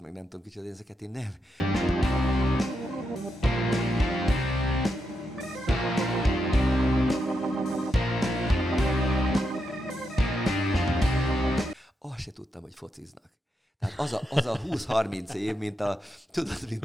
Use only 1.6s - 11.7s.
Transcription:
1.60 1.72 G2 medium
1.60 1.73 G3 medium
1.60 1.73 D4 medium
1.60 1.74 G4 loud
1.60 1.74 G4 medium
1.60 mid tom medium
1.74 2.00 F2 medium
1.74 2.01 F3 medium
1.74 2.55 G3 medium
1.74 2.02 C4 medium
1.74 2.55 C4 soft
1.74 2.18 D#4 medium
1.74 2.02 F4 loud
1.74 1.88 A#4 medium
1.74 snare medium
1.89 2.02 G4 medium
1.89 kick medium
2.02 2.55 C2 medium
2.02 2.58 C3 medium
2.02 2.58 G3 medium
2.02 2.58 C4 loud
2.02 2.17 F4 medium
2.02 kick loud
2.02 open hi-hat medium
2.19 2.31 D#4 medium
2.34 2.46 F4 medium
2.46 2.58 D#4 medium
2.59 2.73 C4 medium
2.59 muted distorted electric guitar stroke medium
2.59 muted upright bass stroke soft
2.59 snare loud
2.59 open hi-hat medium
2.74 2.86 A#3 medium
2.89 3.01 C4 medium
3.02 3.15 A#3 medium
3.16 3.28 G3 medium
3.16 open hi-hat medium
3.43 3.96 A#1 medium
3.43 3.99 A#2 medium
3.43 3.81 F3 medium
3.43 3.99 F3 medium
3.43 3.71 G3 medium
3.43 3.99 A#3 medium
3.43 3.81 A#3 medium
3.43 3.81 F4 medium
3.43 kick medium
3.72 3.99 G3 loud
3.72 snare loud
3.72 open hi-hat medium
4.00 4.26 F2 medium
4.00 4.27 F3 medium
4.00 4.37 G3 medium
4.00 4.38 C4 medium
4.00 4.28 C4 medium
4.00 4.38 D#4 medium
4.00 4.28 F4 medium
4.00 kick medium
4.28 4.80 C2 medium
4.28 4.84 C3 loud
4.28 4.84 G3 medium
4.28 4.84 C4 loud
4.28 kick loud
4.28 open hi-hat medium
4.84 muted upright bass stroke soft
4.84 muted distorted electric guitar stroke medium
4.84 snare loud
4.84 open hi-hat medium
5.38 5.41 D5 medium
5.38 open hi-hat medium
5.43 5.55 D#5 loud
5.55 5.68 C5 medium
5.67 6.21 A#1 loud
5.67 6.24 A#2 medium
5.67 6.21 F3 medium
5.67 6.24 F3 medium
5.67 6.22 A#3 medium
5.67 6.25 A#3 loud
5.67 6.22 F4 medium
5.67 5.82 G4 medium
5.67 kick loud
5.79 5.83 D5 medium
5.83 5.96 D#5 loud
5.97 6.11 C5 medium
5.97 snare loud
5.97 open hi-hat medium
6.12 6.25 G4 medium
6.25 6.51 F2 medium
6.25 6.52 F3 medium
6.25 7.90 G3 medium
6.25 6.52 C4 medium
6.25 7.90 C4 soft
6.25 7.91 D#4 loud
6.25 6.53 F4 loud
6.25 kick loud
6.53 7.06 C2 medium
6.53 7.08 C3 medium
6.53 7.09 G3 loud
6.53 7.09 C4 loud
6.53 kick loud
6.53 open hi-hat medium
7.09 muted upright bass stroke soft
7.09 muted distorted electric guitar stroke medium
7.09 snare loud
7.09 open hi-hat medium
7.66 open hi-hat medium
7.94 8.46 A#1 medium
7.94 8.49 A#2 medium
7.94 8.47 F3 medium
7.94 8.49 F3 medium
7.94 8.48 A#3 soft
7.94 8.50 A#3 loud
7.94 8.48 F4 medium
7.94 kick loud
8.22 snare loud
8.22 open hi-hat medium
8.49 8.76 F2 medium
8.49 8.77 F3 medium
8.49 9.30 G3 soft
8.49 9.30 C4 soft
8.49 8.78 C4 medium
8.49 9.31 D#4 medium
8.49 8.78 F4 loud
8.49 kick loud
8.59 8.77 D#5 medium
8.77 9.30 C2 medium
8.77 9.33 C3 medium
8.77 9.34 G3 loud
8.77 9.34 C4 loud
8.77 8.96 C5 medium
8.77 kick loud
8.77 open hi-hat medium
8.96 9.13 D#5 medium
9.09 9.13 D5 medium
9.14 9.33 D#5 loud
9.32 9.58 G3 soft
9.32 9.58 C4 soft
9.32 9.59 D#4 medium
9.32 9.52 C5 medium
9.32 muted upright bass stroke soft
9.32 muted distorted electric guitar stroke medium
9.32 snare loud
9.32 open hi-hat medium
9.54 9.71 D#5 medium
9.67 9.71 D5 medium
9.72 9.90 D#5 loud
9.89 10.08 C5 medium
9.89 open hi-hat medium
10.10 10.27 D#5 medium
10.18 10.45 A#1 medium
10.18 10.45 A#2 medium
10.18 10.45 F3 medium
10.18 10.46 A#3 medium
10.18 kick loud
10.23 10.27 D5 medium
10.28 11.73 D#5 loud
10.46 10.72 G2 medium
10.46 10.73 G3 medium
10.46 10.73 D4 medium
10.46 10.74 G4 medium
10.46 snare loud
10.46 open hi-hat medium
10.74 11.00 F2 medium
10.74 11.01 F3 medium
10.74 11.54 G3 medium
10.74 11.54 C4 soft
10.74 11.01 C4 medium
10.74 11.55 D#4 medium
10.74 11.02 F4 loud
10.74 snare medium
10.88 floor tom medium
11.01 11.54 C2 medium
11.01 11.57 C3 medium
11.01 11.58 G3 medium
11.01 11.58 C4 loud
11.01 kick loud
11.01 open hi-hat medium
11.01 crash loud
11.57 muted upright bass stroke soft
11.57 muted distorted electric guitar stroke medium
11.57 snare loud
11.57 open hi-hat medium

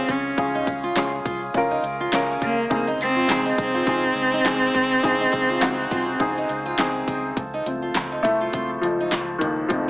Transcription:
0.00 0.39 C#3 medium
0.00 0.12 C4 loud
0.00 0.38 C#4 medium
0.00 2.70 D#4 medium
0.00 0.38 F4 medium
0.00 2.66 F4 medium
0.00 0.39 G#4 medium
0.00 7.33 G#4 medium
0.00 2.67 F5 medium
0.00 2.67 G#5 medium
0.09 0.32 C#2 medium
0.09 0.68 C#4 loud
0.09 kick medium
0.09 ride medium
0.38 0.62 C#2 loud
0.38 1.21 C#3 medium
0.38 0.84 C#4 medium
0.38 0.84 F4 medium
0.38 0.85 G#4 medium
0.38 kick loud
0.38 ride medium
0.55 0.66 D#4 medium
0.67 0.91 C#2 medium
0.67 kick medium
0.67 ride medium
0.83 1.11 F4 medium
0.96 1.19 C#2 loud
0.96 1.43 C#4 medium
0.96 1.43 F4 medium
0.96 1.43 G#4 medium
0.96 snare loud
0.96 clap medium
0.96 ride medium
1.25 1.49 C2 medium
1.25 1.41 F4 medium
1.25 kick loud
1.25 ride medium
1.54 1.78 C#2 loud
1.54 2.01 C#4 medium
1.54 2.02 F4 medium
1.54 2.02 A#4 loud
1.54 kick medium
1.54 ride medium
1.71 1.83 D#4 medium
1.83 2.07 C#2 loud
1.83 ride medium
2.00 2.12 F4 medium
2.12 2.36 C#2 loud
2.12 2.55 C#4 medium
2.12 2.59 C#4 loud
2.12 2.60 F4 medium
2.12 2.60 A#4 loud
2.12 snare loud
2.12 clap medium
2.12 ride medium
2.42 2.65 C#2 loud
2.42 2.69 A#3 loud
2.42 kick medium
2.42 ride medium
2.70 2.94 C#2 loud
2.70 3.54 C#3 medium
2.70 2.86 A#3 loud
2.70 3.17 C4 medium
2.70 3.17 D#4 medium
2.70 7.33 D#4 medium
2.70 3.17 G#4 medium
2.70 7.33 C5 medium
2.70 7.33 G#5 medium
2.70 kick loud
2.70 ride medium
2.87 2.99 D#4 medium
2.98 3.23 C#2 loud
2.98 3.55 C4 loud
2.98 ride medium
3.16 3.28 F4 medium
3.28 3.52 C#2 loud
3.28 3.75 C4 medium
3.28 3.75 D#4 medium
3.28 3.76 G#4 medium
3.28 snare loud
3.28 clap medium
3.28 ride medium
3.45 3.57 D#4 medium
3.58 3.82 C2 loud
3.58 6.76 C4 loud
3.58 kick loud
3.58 ride medium
3.74 3.86 F4 medium
3.86 4.11 C#2 loud
3.86 4.33 C4 medium
3.86 4.34 D#4 medium
3.86 4.03 F4 medium
3.86 4.34 G#4 medium
3.86 kick loud
3.86 ride medium
4.15 4.39 C#2 loud
4.15 ride medium
4.33 4.45 D#4 medium
4.44 4.69 C#2 medium
4.44 4.91 C4 loud
4.44 4.92 D#4 medium
4.44 4.92 G#4 loud
4.44 snare loud
4.44 clap medium
4.44 ride medium
4.75 4.99 C#2 medium
4.75 kick medium
4.75 ride medium
5.03 5.27 C#2 loud
5.03 5.87 C#3 medium
5.03 5.50 C4 medium
5.03 5.50 D#4 medium
5.03 5.51 G#4 loud
5.03 kick loud
5.03 ride medium
5.20 5.32 D#4 medium
5.33 5.57 C#2 medium
5.33 kick medium
5.33 ride medium
5.50 5.77 F4 medium
5.61 5.86 C#2 loud
5.61 6.08 C4 medium
5.61 6.08 D#4 medium
5.61 6.09 F#4 loud
5.61 snare loud
5.61 clap medium
5.61 ride medium
5.91 6.15 C2 medium
5.91 6.07 F4 medium
5.91 kick loud
5.91 ride medium
6.20 6.44 C#2 loud
6.20 6.66 C4 medium
6.20 6.67 D#4 medium
6.20 6.67 G#4 loud
6.20 kick loud
6.20 ride medium
6.38 6.49 D#4 medium
6.49 6.73 C#2 loud
6.49 ride medium
6.66 6.78 F4 medium
6.78 7.03 C#2 medium
6.78 7.25 C4 medium
6.78 7.22 C4 medium
6.78 7.25 D#4 medium
6.78 7.26 G#4 loud
6.78 snare loud
6.78 clap medium
6.78 ride medium
7.08 7.32 C#2 loud
7.08 kick medium
7.08 open hi-hat medium
7.08 ride medium
7.36 7.61 C#2 loud
7.36 9.90 F4 medium
7.36 9.90 A4 medium
7.36 9.90 C5 medium
7.36 9.90 A5 medium
7.36 kick loud
7.36 closed hi-hat medium
7.54 7.66 D#4 medium
7.66 7.90 C#2 medium
7.66 8.06 F3 soft
7.66 8.06 A3 soft
7.66 8.07 C4 medium
7.66 closed hi-hat medium
7.82 7.94 F4 medium
7.95 8.19 C#2 medium
7.95 snare loud
7.95 clap medium
7.95 closed hi-hat medium
8.12 8.24 D#4 medium
8.23 8.48 C2 medium
8.23 8.79 A2 medium
8.23 8.52 A3 loud
8.23 kick medium
8.23 closed hi-hat medium
8.41 8.53 F4 medium
8.53 8.77 C#2 medium
8.53 8.79 F3 soft
8.53 8.80 A3 soft
8.53 8.80 C4 soft
8.53 8.70 F4 medium
8.53 kick medium
8.53 closed hi-hat medium
8.81 9.07 C#2 loud
8.81 9.38 F2 medium
8.81 9.36 F3 medium
8.81 closed hi-hat medium
9.00 9.12 D#4 medium
9.11 9.36 C#2 medium
9.11 snare loud
9.11 clap medium
9.11 closed hi-hat medium
9.39 9.65 C#2 medium
9.39 9.49 D#2 medium
9.39 9.45 D#3 medium
9.39 kick medium
9.39 closed hi-hat medium
9.68 9.90 C#2 loud
9.68 9.70 F3 loud
9.68 9.90 F3 medium
9.68 9.90 A3 medium
9.68 9.90 C4 medium
9.68 kick loud
9.68 closed hi-hat medium
9.73 9.90 F2 medium

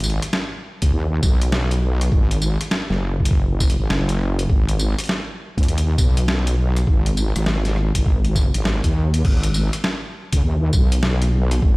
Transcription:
0.00 0.20 G#1 loud
0.00 closed hi-hat soft
0.00 tambourine medium
0.10 closed hi-hat soft
0.22 cross-stick soft
0.22 closed hi-hat medium
0.33 snare loud
0.82 0.91 C#2 medium
0.82 kick medium
0.82 closed hi-hat medium
0.93 1.21 D#2 loud
1.23 2.10 B1 loud
1.23 kick loud
1.23 tambourine medium
1.42 closed hi-hat medium
1.52 snare loud
1.71 closed hi-hat medium
2.01 cross-stick soft
2.01 closed hi-hat medium
2.12 2.57 G#1 loud
2.12 kick loud
2.31 closed hi-hat soft
2.42 tambourine medium
2.61 cross-stick soft
2.61 closed hi-hat medium
2.71 snare loud
2.90 3.76 F#1 loud
2.90 snare soft
3.20 kick medium
3.25 closed hi-hat medium
3.31 kick loud
3.60 kick loud
3.60 tambourine medium
3.70 closed hi-hat medium
3.79 3.88 G#1 loud
3.90 4.48 F#1 loud
3.90 snare loud
4.09 closed hi-hat soft
4.39 closed hi-hat medium
4.50 4.95 G#1 loud
4.50 kick loud
4.69 closed hi-hat medium
4.79 tambourine medium
4.98 cross-stick soft
4.98 closed hi-hat medium
4.98 closed hi-hat soft
4.98 closed hi-hat medium
5.04 closed hi-hat soft
5.05 closed hi-hat soft
5.07 snare loud
5.07 closed hi-hat soft
5.57 5.67 C#2 loud
5.57 kick medium
5.57 closed hi-hat soft
5.63 closed hi-hat soft
5.68 5.96 D#2 loud
5.68 closed hi-hat soft
5.78 closed hi-hat medium
5.98 6.85 B1 medium
5.98 kick loud
5.98 tambourine medium
6.17 closed hi-hat medium
6.28 snare loud
6.47 closed hi-hat medium
6.76 cross-stick soft
6.76 closed hi-hat medium
6.87 7.33 G#1 loud
6.87 kick loud
7.06 closed hi-hat medium
7.17 tambourine medium
7.36 7.92 G#1 loud
7.36 cross-stick soft
7.36 closed hi-hat medium
7.46 snare loud
7.65 snare soft
7.65 closed hi-hat soft
7.76 cross-stick soft
7.95 8.51 G#1 loud
7.95 kick medium
7.95 closed hi-hat medium
8.06 kick loud
8.25 closed hi-hat soft
8.36 kick loud
8.36 tambourine medium
8.54 8.81 G#1 loud
8.54 closed hi-hat medium
8.65 snare loud
8.84 9.23 D#2 loud
8.84 kick medium
8.84 closed hi-hat medium
9.14 closed hi-hat medium
9.25 9.70 G#1 medium
9.25 kick loud
9.25 crash medium
9.43 closed hi-hat medium
9.54 tambourine medium
9.73 cross-stick soft
9.73 closed hi-hat medium
9.84 snare loud
10.33 10.42 C#2 loud
10.33 kick medium
10.33 closed hi-hat medium
10.44 10.72 D#2 loud
10.73 11.61 B1 medium
10.73 kick loud
10.73 tambourine medium
10.92 closed hi-hat medium
11.03 snare loud
11.22 closed hi-hat medium
11.51 cross-stick soft
11.51 closed hi-hat medium
11.62 11.76 G#1 medium
11.62 kick loud

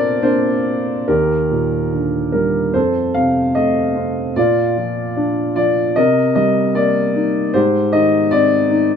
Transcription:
0.00 1.04 A#2 medium
0.00 0.22 A#3 medium
0.00 0.22 C4 soft
0.00 0.22 D4 medium
0.00 1.10 A4 medium
0.00 1.08 A#4 medium
0.00 0.23 C5 medium
0.00 0.25 D5 medium
0.22 1.05 A#3 soft
0.22 1.05 C4 soft
0.22 1.06 D4 medium
0.22 1.11 C5 medium
1.08 2.70 D#2 soft
1.08 2.71 G4 soft
1.08 2.31 A#4 medium
1.51 2.71 A#2 soft
1.92 2.72 D3 soft
2.32 2.74 G3 soft
2.32 2.75 A#4 medium
2.74 4.33 F2 soft
2.74 4.33 A4 medium
2.74 3.16 C5 medium
3.14 4.33 C3 soft
3.14 3.52 F5 medium
3.55 4.34 A3 soft
3.55 4.38 D#5 medium
3.96 4.35 C4 soft
4.36 5.92 A#2 medium
4.36 5.93 F4 medium
4.36 5.54 D5 medium
4.78 5.55 F3 soft
5.17 5.94 D4 soft
5.56 5.95 F3 soft
5.56 5.97 D5 medium
5.96 7.50 C3 medium
5.96 7.51 A#4 medium
5.96 6.34 D#5 medium
6.35 7.50 G3 soft
6.35 6.76 D#5 medium
6.75 7.51 A#3 soft
6.75 7.56 D5 medium
7.15 7.53 D#4 soft
7.54 8.96 G#2 medium
7.54 8.96 G4 medium
7.54 7.94 C5 medium
7.93 8.96 D#3 soft
7.93 8.33 D#5 medium
8.31 8.96 C4 medium
8.31 8.96 D5 medium
8.70 8.96 D#4 soft

